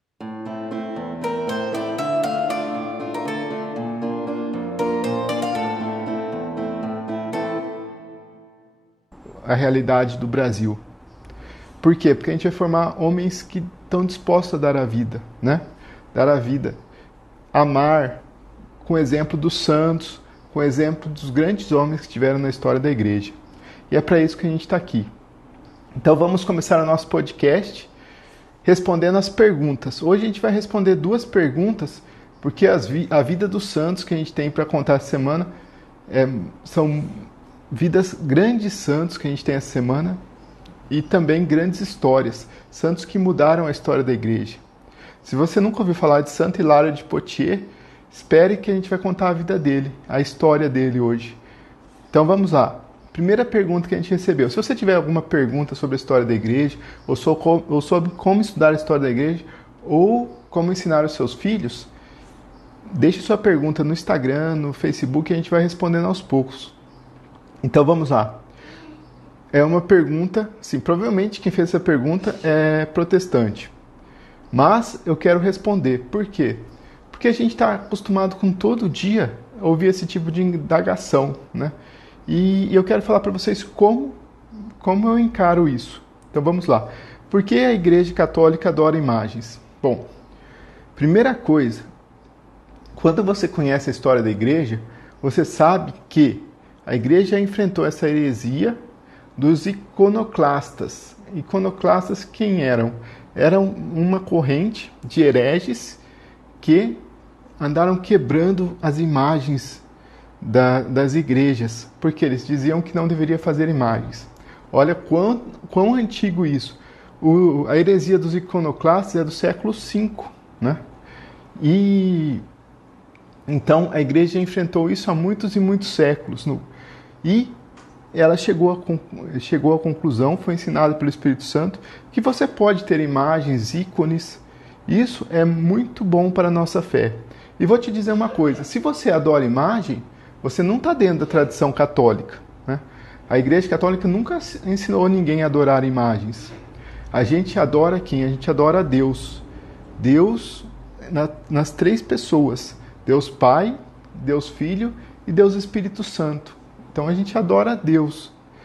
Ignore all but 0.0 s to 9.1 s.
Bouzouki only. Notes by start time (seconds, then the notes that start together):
1.24 A#4
1.49 C5
1.74 D5
1.98 E5
2.24 F5
2.50 D5
3.14 A#4
3.28 A4
4.79 A#4
5.04 C5
5.29 D5
5.42 F5
5.55 A4
7.33 A4